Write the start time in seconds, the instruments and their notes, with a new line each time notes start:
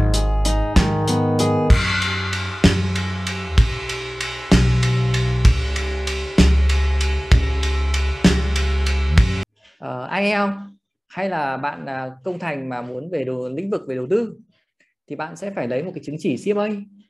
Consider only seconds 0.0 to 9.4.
Already playing: upright bass G#1, steel-string acoustic guitar G#2
0.14 steel-string acoustic guitar G#4, closed hi-hat
0.45 steel-string acoustic guitar D#4, closed hi-hat
0.76 upright bass G#2, steel-string acoustic guitar D#3, kick, snare, closed hi-hat
1.08 steel-string acoustic guitar B3, closed hi-hat
1.39 steel-string acoustic guitar G#4, closed hi-hat
1.70 upright bass F#2, kick, crash
2.02 ride
2.33 ride
2.64 upright bass F#2, snare, ride
2.95 ride
3.27 ride
3.58 upright bass B1, kick, ride
3.89 ride
4.21 ride
4.52 upright bass B1, snare, ride
4.83 ride
5.14 ride
5.45 upright bass C#2, kick, ride
5.76 ride
6.07 ride
6.38 upright bass C#2, snare, ride
6.69 ride
7.01 ride
7.32 upright bass C#2, kick, ride
7.63 ride
7.94 ride
8.24 upright bass C#2, snare, ride
8.56 ride
8.86 ride
9.18 upright bass F#2, kick, ride